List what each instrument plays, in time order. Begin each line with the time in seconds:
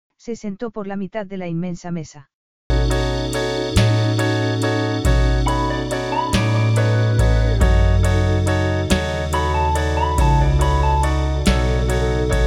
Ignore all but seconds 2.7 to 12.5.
Already playing: upright bass B2, tonewheel organ C#4 D#4 F#4 A4, grand piano D#4 F#4 A4 C#5
2.90 grand piano D#4 F#4 A4 C#5, ride
3.33 grand piano D#4 F#4 A4 C#5, ride
3.76 upright bass A2, grand piano D#4 F#4 A4 C#5, snare, ride
4.18 grand piano D#4 F#4 A4 C#5, ride
4.62 grand piano D#4 F#4 A4 C#5, ride
5.05 upright bass B2, grand piano D#4 F#4 A4 C#5, kick, ride
5.47 grand piano D#4 F#4 A4 C#5, clean electric guitar B5, ride
5.70 clean electric guitar D5
5.91 grand piano D#4 F#4 A4 C#5, clean electric guitar D5, ride
6.12 clean electric guitar B5
6.32 upright bass A2, grand piano D#4 F#4 A4 C#5, clean electric guitar D5, snare, ride
6.55 clean electric guitar D5
6.76 grand piano D#4 F#4 A4 C#5, clean electric guitar B4, ride
7.19 grand piano D#4 F#4 A4 C#5, kick, ride
7.60 upright bass F#2, tonewheel organ C#3 D#4 F#4 A4, grand piano D#4 F#4 A4 C#5, kick, ride
8.03 grand piano D#4 F#4 A4 C#5, ride
8.46 grand piano D#4 F#4 A4 C#5, ride
8.90 upright bass D#2, grand piano D#4 F#4 A4 C#5, snare, ride
9.33 grand piano D#4 F#4 A4 C#5, clean electric guitar B5, ride
9.54 clean electric guitar A5
9.75 grand piano D#4 F#4 A4 C#5, clean electric guitar D5, ride
9.97 clean electric guitar B5
10.18 upright bass C#2, grand piano D#4 F#4 A4 C#5, clean electric guitar A5, kick, ride
10.41 clean electric guitar D5
10.59 grand piano D#4 F#4 A4 C#5, clean electric guitar B5, ride
10.83 clean electric guitar A5
11.03 grand piano D#4 F#4 A4 C#6, clean electric guitar D5, ride
11.46 upright bass B1, grand piano D#4 F#4 A4 C#5, clean electric guitar A4, snare, ride
11.88 grand piano D#4 F#4 A4 C#5, ride
12.29 grand piano D#4 F#4 A4 C#5, kick, ride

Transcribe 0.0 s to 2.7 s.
se sentó por la mitad de la inmensa mesa.